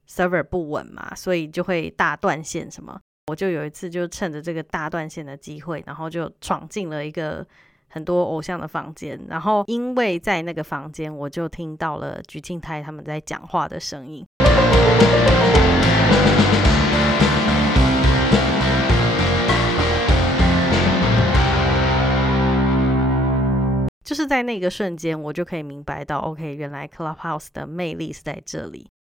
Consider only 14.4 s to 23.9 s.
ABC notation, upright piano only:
X:1
M:4/4
L:1/16
Q:1/4=104
K:Cmix
V:1 name="Upright piano"
d c B A B d c B A4 =B3 z | z16 | z16 | z16 |]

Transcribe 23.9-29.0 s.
就是在那个瞬间，我就可以明白到，OK，原来 Clubhouse 的魅力是在这里。